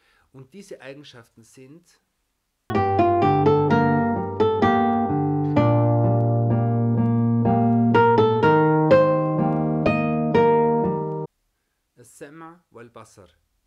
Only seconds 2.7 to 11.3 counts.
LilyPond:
<<
  \new Staff \with { instrumentName = "Nylon-string guitar" } { \time 3/4 \key g \minor \tempo 4 = 63 g'16 f'16 g'16 a'16 bes'8. a'16 g'4 | d'2~ d'8 bes'16 a'16 | \key c \dorian bes'8 c''4 ees''8 bes'4 | }
  \new Staff \with { instrumentName = "Nylon-string guitar" } { \clef bass \time 3/4 \key g \minor g,8 d8 <g bes>8 g8 <g bes>8 d8 | bes,8 g8 <g bes>8 bes8 <g bes>8 g8 | \key c \dorian ees8 g8 <g bes>8 bes8 <g bes>8 g8 | }
>>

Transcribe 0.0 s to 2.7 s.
Und diese Eigenschaften sind